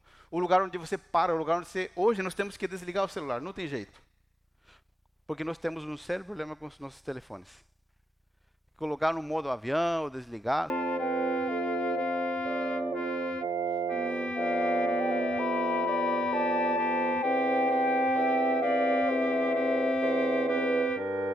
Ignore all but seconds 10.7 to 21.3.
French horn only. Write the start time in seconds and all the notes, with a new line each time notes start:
Already playing: C4
10.99 C4
11.98 C4
12.94 C4
13.90 B3
14.88 B3
15.86 B3
16.78 B3
17.24 C4
17.70 C4
18.64 C4
19.57 C4
20.49 C4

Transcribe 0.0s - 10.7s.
O lugar onde você para, o lugar onde você. Hoje nós temos que desligar o celular, não tem jeito. Porque nós temos um sério problema com os nossos telefones. Colocar no modo avião, desligar.